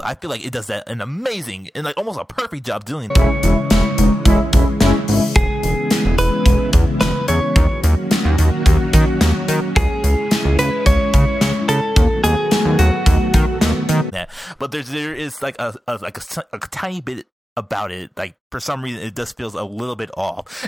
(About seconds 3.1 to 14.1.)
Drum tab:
HH |xxxxxxxo|xxxxxxxx|xxxxxxxx|xxxxxxxx|
SD |--o---o-|--o---o-|--o---o-|--o---o-|
BD |o---oo--|o---oo--|o---oo--|o---oo--|

HH |xxxxxxxx|
SD |--o---o-|
BD |o---oo--|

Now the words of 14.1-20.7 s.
that. But there's there is like a, a like a, a tiny bit about it. Like for some reason, it just feels a little bit off.